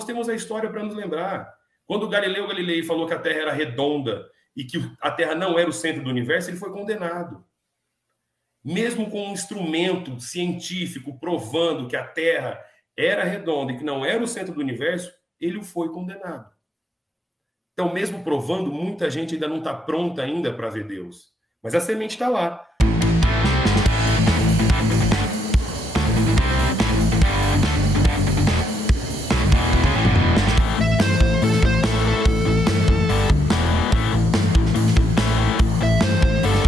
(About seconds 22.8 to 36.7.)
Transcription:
22.81 picked electric bass A1, overdriven electric guitar A2 E3, kick, ride
23.02 picked electric bass A1, overdriven electric guitar A2 E3, ride
23.22 picked electric bass A1, overdriven electric guitar A2 E3 A3, kick, ride
23.44 picked electric bass C2, overdriven electric guitar C3 G3 C4, snare
23.65 picked electric bass G1, overdriven electric guitar G2 D3 G3, snare
23.76 snare
23.85 picked electric bass A1, overdriven electric guitar A2 E3 A3, kick, crash
24.07 open hi-hat
24.17 picked electric bass A1, overdriven electric guitar A2 E3
24.26 picked electric bass E2, overdriven electric guitar E3 B3, snare, open hi-hat
24.37 picked electric bass A1, overdriven electric guitar A2 E3
24.49 open hi-hat
24.59 picked electric bass A1, overdriven electric guitar A2 E3
24.69 picked electric bass A1, overdriven electric guitar A2 E3, kick, open hi-hat
24.80 picked electric bass A1, overdriven electric guitar A2 E3
24.90 picked electric bass A1, overdriven electric guitar A2 E3, open hi-hat
25.00 picked electric bass A1, overdriven electric guitar A2 E3
25.11 picked electric bass G1, overdriven electric guitar G2 D3, snare, open hi-hat
25.33 open hi-hat
25.54 kick, open hi-hat
25.75 open hi-hat
25.95 picked electric bass D2, overdriven electric guitar D3 A3, snare, open hi-hat
26.06 picked electric bass A1, overdriven electric guitar A2 E3
26.17 picked electric bass A1, overdriven electric guitar A2 E3, open hi-hat
26.27 picked electric bass A1, overdriven electric guitar A2 E3
26.38 picked electric bass C2, overdriven electric guitar C3 G3 C4, kick, open hi-hat
26.59 open hi-hat
26.70 muted distorted electric guitar stroke, muted overdriven electric guitar stroke
26.80 picked electric bass A1, overdriven electric guitar A2 E3, snare, open hi-hat
26.91 picked electric bass A1, overdriven electric guitar A2 E3
27.01 open hi-hat
27.11 picked electric bass A1, overdriven electric guitar A2 E3
27.22 picked electric bass G1, overdriven electric guitar G2 D3 G3, kick, open hi-hat
27.43 open hi-hat
27.53 picked electric bass G1, overdriven electric guitar G2 D3
27.63 picked electric bass D2, overdriven electric guitar D3 A3, snare, open hi-hat
27.74 picked electric bass G1, overdriven electric guitar G2 D3, snare
27.84 open hi-hat
27.95 picked electric bass G1, overdriven electric guitar G2 D3
28.05 picked electric bass G1, overdriven electric guitar G2 D3, kick, open hi-hat
28.16 picked electric bass G1, overdriven electric guitar G2 D3
28.26 picked electric bass G1, overdriven electric guitar G2 D3, open hi-hat
28.37 picked electric bass G1, overdriven electric guitar G2 D3
28.47 picked electric bass E1, overdriven electric guitar E2 B2, snare, open hi-hat
28.68 open hi-hat
28.89 kick, open hi-hat
29.10 open hi-hat
29.30 picked electric bass B1, overdriven electric guitar B2 F#3, snare, open hi-hat
29.43 picked electric bass G1, overdriven electric guitar G2 D3
29.52 picked electric bass E1, overdriven electric guitar E2 B2 E3, kick, open hi-hat
29.73 kick
29.83 picked electric bass C#2, overdriven electric guitar C#3 G#3, kick
29.94 picked electric bass A1, overdriven electric guitar A2 E3
30.05 picked electric bass G1, overdriven electric guitar G2 D3, mid tom
30.15 picked electric bass E1, overdriven electric guitar E2 B2 E3, mid tom
30.36 picked electric bass G1, overdriven electric guitar G2 D3, snare
30.47 picked electric bass A1, overdriven electric guitar A2 E3, snare
30.58 picked electric bass A1, overdriven electric guitar A2 E3 A3, kick, open hi-hat
30.78 picked electric bass A1, overdriven electric guitar A2 E3, lead electric guitar E5
30.99 picked electric bass G2, overdriven electric guitar A2 E3, lead electric guitar C5, snare, open hi-hat
31.20 picked electric bass A1, overdriven electric guitar A2 E3, kick
31.42 picked electric bass A2, overdriven electric guitar A2 E3, lead electric guitar A4, open hi-hat
31.52 snare
31.62 picked electric bass A1, overdriven electric guitar A2 E3, lead electric guitar C5, kick
31.83 picked electric bass A1, overdriven electric guitar A2 E3 A3, snare, open hi-hat
31.87 lead electric guitar A4
32.04 overdriven electric guitar A2 E3 A3
32.08 lead electric guitar A4
32.25 picked electric bass A1, overdriven electric guitar A2 E3, kick, open hi-hat
32.45 picked electric bass A1, overdriven electric guitar A2 E3
32.67 picked electric bass G2, overdriven electric guitar A2 E3, snare, open hi-hat
32.88 picked electric bass F#1, overdriven electric guitar A2 E3, kick
33.09 picked electric bass G1, overdriven electric guitar G2 D3 G3, open hi-hat
33.29 picked electric bass D2, overdriven electric guitar G2 D3, kick
33.50 picked electric bass E1, overdriven electric guitar E2 B2 E3, snare, open hi-hat
33.71 overdriven electric guitar E2 B2 E3
33.91 picked electric bass A1, overdriven electric guitar A2 E3 A3, kick, open hi-hat
34.13 picked electric bass A1, overdriven electric guitar A2 E3
34.34 picked electric bass G2, overdriven electric guitar A2 E3, snare, open hi-hat
34.55 picked electric bass A1, overdriven electric guitar A2 E3, kick
34.66 snare
34.74 overdriven electric guitar A2 E3, picked electric bass A2, open hi-hat
34.87 snare
34.96 picked electric bass A1, overdriven electric guitar A2 E3, kick
35.17 picked electric bass A1, overdriven electric guitar A2 E3 A3, snare, open hi-hat
35.38 overdriven electric guitar A2 E3 A3
35.59 picked electric bass A1, overdriven electric guitar A2 E3, kick, open hi-hat
35.81 picked electric bass A1, overdriven electric guitar A2 E3, lead electric guitar E5
36.01 picked electric bass G2, overdriven electric guitar A2 E3, lead electric guitar C5, snare, open hi-hat
36.22 picked electric bass A1, overdriven electric guitar A2 E3, kick
36.43 picked electric bass G1, overdriven electric guitar G2 D3 G3, lead electric guitar A4, open hi-hat
36.54 snare

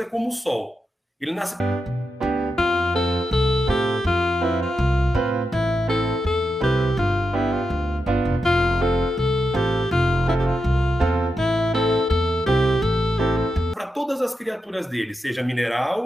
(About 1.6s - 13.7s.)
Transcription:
Already playing: upright bass G2, upright piano B3 D4 G4, alto saxophone D4
1.86 upright bass B2
2.20 upright bass D2, upright piano B3 D4 G4
2.58 upright bass F2, alto saxophone F4
2.94 upright piano C4 F4 A4, alto saxophone A4
3.31 upright bass C2, alto saxophone A4
3.67 upright bass A2, upright piano C4 F4 A4, alto saxophone G4
4.04 upright bass F2, alto saxophone F4
4.41 upright piano C4 F4 B4, alto saxophone E4
4.63 alto saxophone F4
4.78 upright bass C2
5.14 upright bass A2, upright piano C4 F4 B4
5.52 upright bass A1, alto saxophone E4
5.88 upright piano C4 E4 A4, alto saxophone A4
6.24 upright bass E2, alto saxophone A4
6.60 upright bass C2, upright piano C4 E4 B4, alto saxophone G4
6.97 upright bass G1, alto saxophone F4
7.33 upright piano B3 D4 G4, alto saxophone E4
7.53 alto saxophone F4
7.70 upright bass D2
8.06 upright bass G1, upright piano B3 D4 F4
8.25 upright bass F1
8.43 upright bass F1, alto saxophone F4
8.81 upright piano C4 F4 A4, alto saxophone A4
9.17 upright bass C2, alto saxophone A4
9.53 upright bass A1, upright piano C4 F4 A4, alto saxophone G4
9.91 upright bass F1, alto saxophone F4
10.27 upright piano C4 F4 A4, alto saxophone E4
10.40 alto saxophone G4
10.46 alto saxophone F4
10.64 upright bass C2
11.00 upright bass E2, upright piano C4 F4 A4
11.37 upright bass A1, alto saxophone E4
11.74 upright piano C4 E4 A4, alto saxophone A4
12.10 upright bass E2, alto saxophone A4
12.46 upright bass C2, upright piano C4 E4 G4, alto saxophone G4
12.82 upright bass A1, alto saxophone A4
13.18 upright piano C4 E4 A4, alto saxophone G4
13.37 alto saxophone A4
13.56 upright bass E2

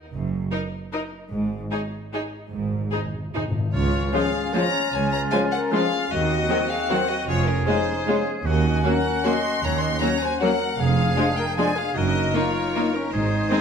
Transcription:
0.12 double bass section F#1, cello section F#2
0.51 viola section D#4, violin section A#4 D#5
0.92 viola section D#4, violin section A#4 D#5
1.31 double bass section G#1, cello section G#2
1.72 viola section D#4, violin section G#4 C#5
2.13 viola section D#4, violin section G#4 C#5
2.52 double bass section G#1, timpani G#2, cello section G#2
2.58 timpani G#2
2.73 timpani G#2
2.82 timpani G#2
2.89 timpani G#2, viola section D#4, violin section G#4 C5
2.97 timpani G#2
3.06 timpani G#2
3.14 timpani G#2
3.22 timpani G#2
3.30 timpani G#2
3.34 timpani G#2, viola section D#4, violin section G#4 C5
3.45 timpani G#2
3.51 timpani G#2
3.59 timpani G#2
3.73 double bass section C#2, cello section C#2, timpani C#3, clarinet C#4, oboe F4, flute F4, violin section C#5
4.13 viola section F3 G#3, french horn section F3 C#4, violin section C#4 F4 F5, flute G#4
4.53 french horn section F3 C#4, viola section F3 G#3, violin section C#4 F4 A#5, flute C#5
4.93 cello section C#2, double bass section C#2, flute C#5, violin section G#5
5.11 flute C#5, violin section A#5
5.31 viola section F3 G#3, french horn section F3 C#4, violin section C#4 F4 G#5, flute C5
5.52 flute A#4, violin section F#5
5.72 viola section F3 G#3, french horn section F3 C#4, violin section C#4 F4 F5, flute G#4
6.10 double bass section D#2, cello section D#2, clarinet C4, flute F#4, oboe F#4, violin section D#5
6.49 viola section D#3 F#3, french horn section F#3 C4, violin section C4 F#4
6.70 flute G#4, violin section F5
6.89 viola section D#3 F#3, french horn section F#3 C4, violin section C4 F#4 F#5, flute C5
7.10 flute F#4, violin section D#5
7.28 double bass section F1, cello section F2, clarinet C#4, flute F4, oboe G#4, violin section C#5
7.47 flute C#4, violin section A#4
7.67 viola section G#3, french horn section G#3 C#4, violin section C#4 F4 C5, flute D#4
8.07 viola section G#3, french horn section G#3 C#4, violin section C#4 F4
8.46 double bass section D#2, cello section D#2, clarinet C#4, oboe F#4, flute F#4, violin section D#5
8.78 violin section G#5
8.84 viola section F#3 A#3, french horn section F#3 C#4, violin section C#4 F#4 F#5, flute A#4
9.24 viola section F#3 A#3, french horn section F#3 C#4, violin section C#4 F#4 C6, flute D#5
9.63 double bass section D#2, cello section D#2, flute C#5, violin section A#5
9.81 flute D#5, violin section C6
10.01 french horn section F#3 C#4, viola section F#3 A#3, violin section C#4 F#4 A#5, flute C#5
10.22 flute C5, violin section G#5
10.40 viola section F#3 A#3, french horn section F#3 C#4, violin section C#4 F#4 F#5, flute A#4
10.78 double bass section F1, cello section F2, clarinet D4, oboe G#4, flute G#4, violin section F5
11.17 viola section F3 G#3, french horn section G#3 D4, violin section D4 G#4
11.38 flute A#4, violin section G5
11.57 viola section F3 G#3, french horn section G#3 D4, violin section D4 G#4 G#5, flute D5
11.76 flute G#4, violin section F5
11.95 double bass section F#1, cello section F#2, clarinet D#4, flute F#4, oboe A#4, violin section D#5
12.34 viola section A#3, french horn section A#3 D#4, violin section D#4 C#5, flute F4
12.76 viola section A#3, french horn section A#3 D#4, violin section D#4
12.95 flute C#4, violin section A#4
13.12 double bass section G#1, cello section G#2, clarinet D#4, flute D#4, oboe G#4, violin section C5
13.51 viola section G#3 C4, french horn section G#3 D#4, violin section D#4 D#5, flute G#4

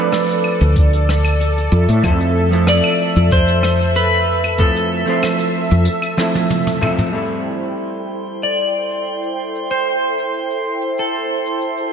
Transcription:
Already playing: hollow-body jazz guitar F3 A3 C4, analog synth pad A4 D5
0.00 hollow-body jazz guitar D4 B4
0.12 cross-stick, closed hi-hat, cabasa
0.28 closed hi-hat, cabasa
0.44 claves
0.61 fretless electric bass D2, closed hi-hat, cabasa
0.76 kick, closed hi-hat, cabasa
0.93 closed hi-hat, cabasa
1.09 cross-stick
1.25 closed hi-hat, cabasa, claves
1.40 closed hi-hat, cabasa
1.57 closed hi-hat, cabasa
1.72 fretless electric bass F2, analog synth pad E5
1.88 fretless electric bass A2, closed hi-hat, cabasa
2.03 fretless electric bass F2, hollow-body jazz guitar F3 A3 C4 E4 A4, kick, closed hi-hat, cabasa, claves
2.20 closed hi-hat, cabasa
2.51 hollow-body jazz guitar F3 A3 C4 E4 A4, closed hi-hat, cabasa
2.67 clean electric guitar D5, cross-stick, closed hi-hat, cabasa
2.84 cabasa, claves
3.16 fretless electric bass F2, closed hi-hat, cabasa
3.31 clean electric guitar C5, kick, closed hi-hat, cabasa
3.48 closed hi-hat, cabasa
3.63 cross-stick, claves
3.80 closed hi-hat, cabasa
3.94 clean electric guitar B4, closed hi-hat, cabasa
4.11 cabasa
4.43 closed hi-hat, cabasa, claves
4.58 hollow-body jazz guitar F3 A3 C4 E4 A4, clean electric guitar A4, kick, closed hi-hat, cabasa
4.75 closed hi-hat, cabasa
5.06 hollow-body jazz guitar F3 A3 C4 E4 C5, closed hi-hat, cabasa
5.22 cross-stick, closed hi-hat, cabasa, claves
5.39 closed hi-hat, cabasa
5.71 fretless electric bass F2, closed hi-hat, cabasa
5.85 closed hi-hat, cabasa
6.02 closed hi-hat, cabasa, claves
6.17 hollow-body jazz guitar F3 A3 C4 E4 A4, cross-stick, high tom
6.35 closed hi-hat, high tom, cabasa
6.50 closed hi-hat, mid tom, cabasa
6.67 closed hi-hat, mid tom, cabasa
6.81 hollow-body jazz guitar F3 A3 C4 E4 A4, mid tom, claves
6.98 closed hi-hat, mid tom, cabasa
7.12 hollow-body jazz guitar G3 A3 C4 E4 A4, analog synth pad E4 A4 C5 G5, synth texture C6, cabasa
7.32 cabasa
7.63 cabasa
7.78 cabasa
7.95 cabasa
8.26 cabasa
8.43 clean electric guitar D5, cabasa
8.58 cabasa
8.91 cabasa
9.06 cabasa
9.23 cabasa
9.55 cabasa
9.70 clean electric guitar C5, cabasa
9.87 cabasa
10.19 cabasa
10.34 cabasa
10.51 cabasa
10.82 cabasa
10.98 clean electric guitar A4, cabasa
11.15 cabasa
11.46 cabasa
11.61 cabasa
11.77 cabasa

